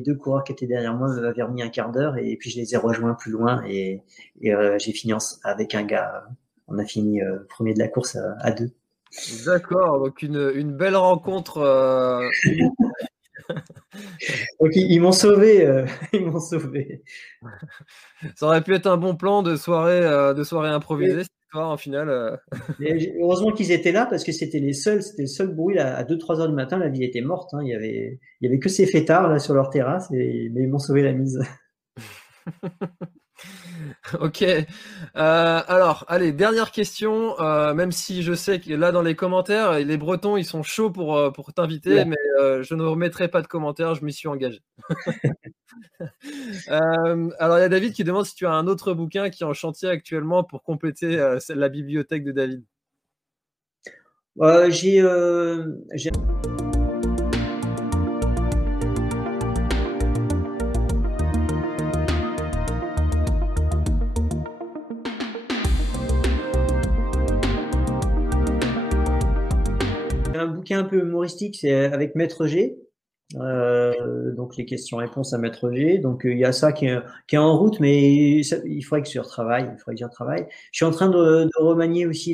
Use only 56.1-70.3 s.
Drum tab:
CC |----------------|----------------|----------------|----------------|
HH |x-xxx-xxx-xxx-xx|x-xxx-xxx-xxx-xx|x-xxx-xxx-xxx-xx|x-xxx-xx--------|
SD |--------o-------|--------o-------|--------o-------|------------oo-o|
BD |o---------------|o---------------|o---------------|o---o-----------|

CC |x---------------|----------------|
HH |x-xxx-xxx-xxx-xx|x-xxx-xxx-xxx-xx|
SD |----o-------o---|----o-------o---|
BD |o-------o-------|o-------o-o---o-|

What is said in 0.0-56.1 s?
deux coureurs qui étaient derrière moi, m'avaient remis un quart d'heure et puis je les ai rejoints plus loin et, et euh, j'ai fini avec un gars. On a fini euh, premier de la course à, à deux. D'accord, donc une, une belle rencontre. Euh, ok, ils m'ont sauvé, euh, ils m'ont sauvé. Ça aurait pu être un bon plan de soirée, euh, de soirée improvisée, cette histoire, en final. Euh. heureusement qu'ils étaient là parce que c'était les seuls, c'était le seul bruit là, à 2-3 heures du matin, la ville était morte. Hein. il y avait, il y avait que ces fêtards là sur leur terrasse, et, mais ils m'ont sauvé la mise. ok. Euh, alors, allez, dernière question. Euh, même si je sais que là dans les commentaires, les Bretons ils sont chauds pour, euh, pour t'inviter, mais je ne remettrai pas de commentaires. Je m'y suis engagé. alors, il y a David qui demande si tu as un autre bouquin qui est en chantier actuellement pour compléter la bibliothèque de David. j'ai j'ai